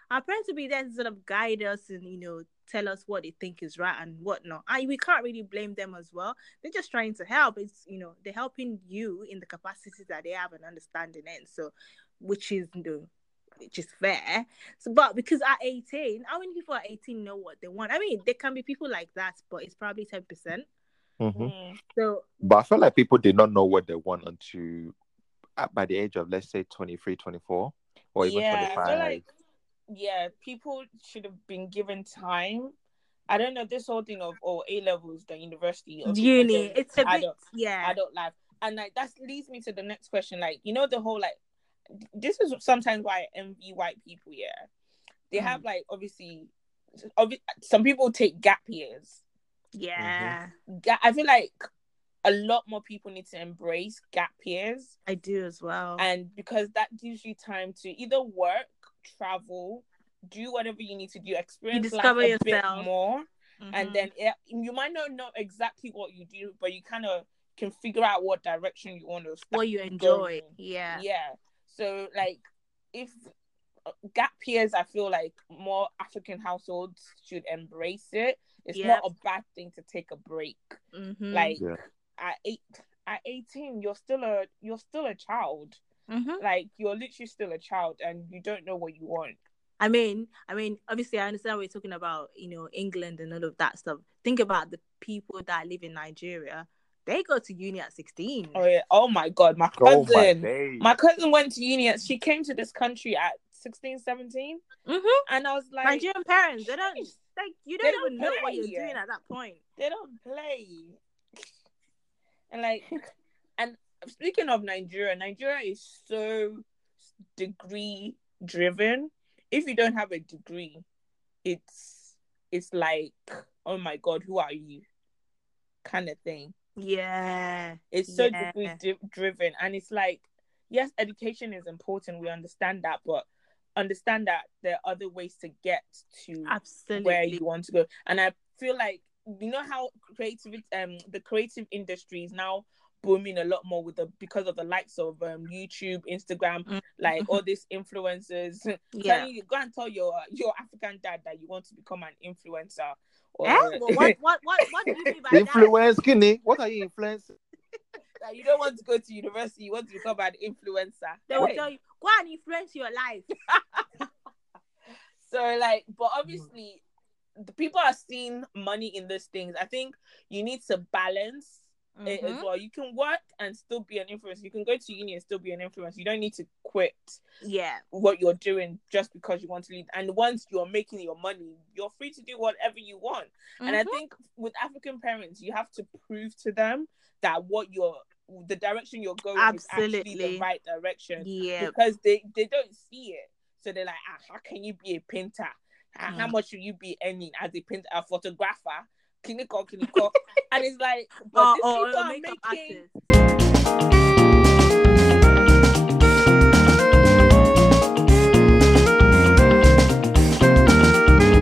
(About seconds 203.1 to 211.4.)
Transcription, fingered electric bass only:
X:1
M:4/4
L:1/16
Q:"Swing 16ths" 1/4=115
K:Bbdor
V:1 name="Fingered electric bass" clef=bass
B,,, z B,,,2 z4 B,,2 D,,2 z B,,, F,,2 | C,, z C,,2 z4 C,2 E,,2 z C,, G,,2 | B,,, z B,,,2 z4 B,,2 D,,2 z B,,, F,,2 | C,, z C,,2 z4 C,2 E,,2 z C,, G,,2 |]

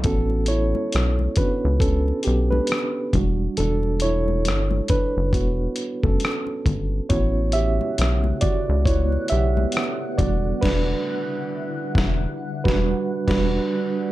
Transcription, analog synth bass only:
X:1
M:4/4
L:1/16
Q:"Swing 16ths" 1/4=68
K:Amix
V:1 name="Analog synth bass" clef=bass
A,,,4 B,,,2 z C,,3 B,,,2 z2 E,,,2 | E,,,4 G,,,2 z F,,, E,,,2 z F,,, z2 G,,,2 | A,,,4 B,,,2 z C,,3 B,,,2 z2 E,,,2 | E,,,2 z4 E,,,2 z E,,,2 z E,,,2 z2 |]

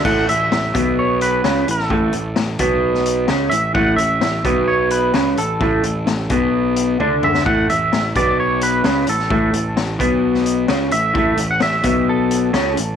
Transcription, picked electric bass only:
X:1
M:4/4
L:1/8
Q:1/4=130
K:A
V:1 name="Picked electric bass" clef=bass
A,,, A,,, A,,, B,,,3 C,, A,,, | A,,, A,,, A,,, B,,,3 C,, A,,, | A,,, A,,, A,,, B,,,3 C,, A,,, | A,,, A,,, A,,, B,,,3 D,,2 |
A,,, A,,, A,,, B,,,3 C,, A,,, | A,,, A,,, A,,, B,,,3 C,, A,,, | A,,, A,,, A,,, B,,,3 C,, A,,, |]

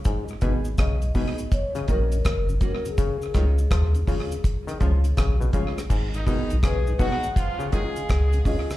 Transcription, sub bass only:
X:1
M:4/4
L:1/16
Q:"Swing 16ths" 1/4=82
K:G#dor
V:1 name="Sub bass" clef=bass
z2 G,,,2 B,,,2 z4 A,,,2 F,,,2 z2 | z2 C,,2 D,,2 z4 C,,2 A,,,2 z2 | G,,,3 B,,,3 z6 C,,2 z2 |]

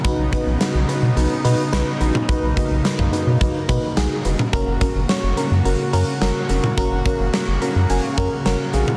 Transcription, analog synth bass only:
X:1
M:4/4
L:1/16
Q:1/4=107
K:F#
V:1 name="Analog synth bass" clef=bass
B,,, B,,, z B,,, z B,,, z B,, B,,, z B,, z B,,, z A,,, z | B,,, B,,, z B,,, z B,,, z B,, B,,, z B,, z B,,, z E,,, z | F,,, F,,, z F,,, z F,,, z F,, F,,, z F,, z F,,, z E,,, z | F,,, F,,, z F,,, z F,,, z F,, F,,, z F,, z F,,, z A,,, z |]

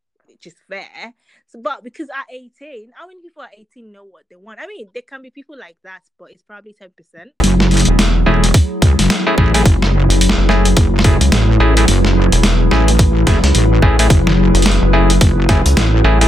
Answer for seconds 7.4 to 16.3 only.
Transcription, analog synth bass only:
X:1
M:4/4
L:1/16
Q:"Swing 16ths" 1/4=108
K:F#m
V:1 name="Analog synth bass" clef=bass
z3 E,,,3 z8 z2 | z3 F,,,2 F,,,3 z3 C,, z2 A,,,2 | z3 E,,,3 z4 z C,, z2 A,,,2 | z3 F,,,2 F,,,3 z3 C,, z2 A,,,2 |]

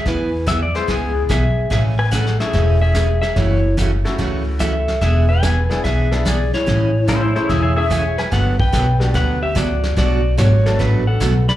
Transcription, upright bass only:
X:1
M:4/4
L:1/8
Q:"Swing" 1/4=145
K:A
V:1 name="Upright bass" clef=bass
E,,4 C,,2 B,,,2 | A,,,4 E,,,4 | F,,,4 C,,4 | E,,,4 B,,,4 |
A,,,4 E,,,4 | =G,,,2 B,,,2 D,,2 C,,2 | B,,,2 G,,,2 A,,,2 B,,,2 |]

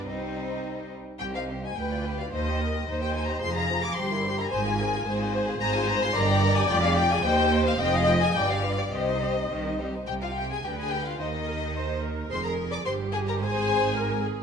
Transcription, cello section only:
X:1
M:2/4
L:1/8
Q:1/4=109
K:Cm
V:1 name="Cello section" clef=bass
E3 z | C,,2 D,,2 | E,,2 E,,2 | F,,2 G,,2 |
A,,2 A,,2 | A,,2 G,,2 | F,,2 E,,2 | F,,2 G,,2 |
C,2 E, G, | C,2 D,2 | E,4 | F,,2 G,,2 |
A,,4 |]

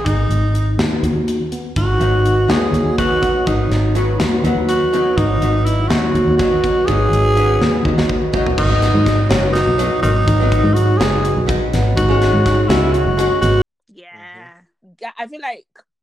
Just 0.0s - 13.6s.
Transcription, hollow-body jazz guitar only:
X:1
M:7/8
L:1/16
Q:1/4=123
K:G#m
V:1 name="Hollow-body jazz guitar"
z12 z2 | z2 [F,B,D]4 [F,B,D]4 [F,B,D]4 | [F,B,D]4 [F,B,F]4 [F,B,D]4 [F,B,D]2- | [F,B,D]2 [F,B,D]4 [F,B,D]4 [F,B,D]4 |
[F,B,D]4 [F,B,C]4 [F,B,D]4 [F,B,D]2 | z [F,B,D]4- [F,B,D] [F,B,D]4 [F,B,D]4- | [F,B,D] [F,B,D]4- [F,B,D] [F,B,D]4 [F,B,D]4 | z [G,CF]4- [G,CF] [G,CF]4 [G,CF]4 |]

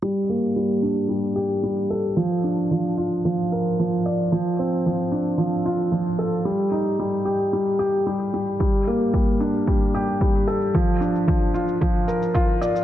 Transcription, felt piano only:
X:1
M:4/4
L:1/8
Q:1/4=112
K:Gm
V:1 name="Felt piano" clef=bass
G, B, G, D G, G G, A | F, D F, F F, B F, d | F, C F, D F, F F, A | G, E G, G G, G G, G, |
G, B, G, D G, G G, A | F, D F, F F, B F d |]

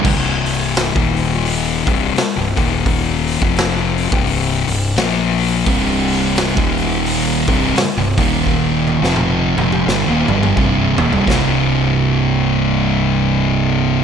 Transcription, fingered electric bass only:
X:1
M:4/4
L:1/16
Q:"Swing" 1/4=86
K:Cm
V:1 name="Fingered electric bass" clef=bass
C,,,4- C,,, E,,,4- E,,, C,,,2 z C,,, E,,,2- | E,,,3 F,,,4 C,,,3 C,,,2 B,,,4 | C,,,4- C,,, E,,,4- E,,, C,,,2 z C,,, E,,,2- | E,,,3 F,,,3 F,,,2 G,,, E,,, G,,,2 C,,,2 E,,, C,,, |
C,,,16 |]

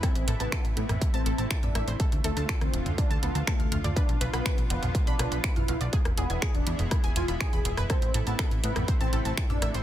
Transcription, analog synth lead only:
X:1
M:4/4
L:1/16
Q:1/4=122
K:Am
V:1 name="Analog synth lead"
C2 z B,2 z B,2 z C2 z2 D2 z | z2 A,2 z C2 z D z B, z A,2 z2 | D2 z B,2 z B,2 z D2 z2 E2 z | z2 B,2 z D2 z E z F z ^G2 z2 |
C2 z B,2 z B,2 z C2 z2 D2 z |]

